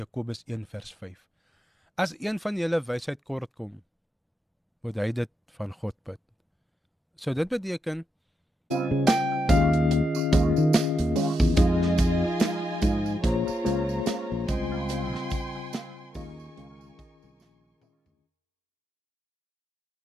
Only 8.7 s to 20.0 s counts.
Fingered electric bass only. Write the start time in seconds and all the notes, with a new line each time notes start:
8.91 C#3
9.49 D#2
10.33 D#2
10.58 D#3
10.75 muted fingered electric bass stroke
11.00 D#2
11.40 E2
11.58 F2
12.83 G#2
13.24 A#1
13.49 muted fingered electric bass stroke
13.66 C#2
14.08 muted fingered electric bass stroke
14.32 A#1
14.49 C#2
16.15 D#2
16.58 C#2
17.24 C2
17.40 A#1
18.06 D2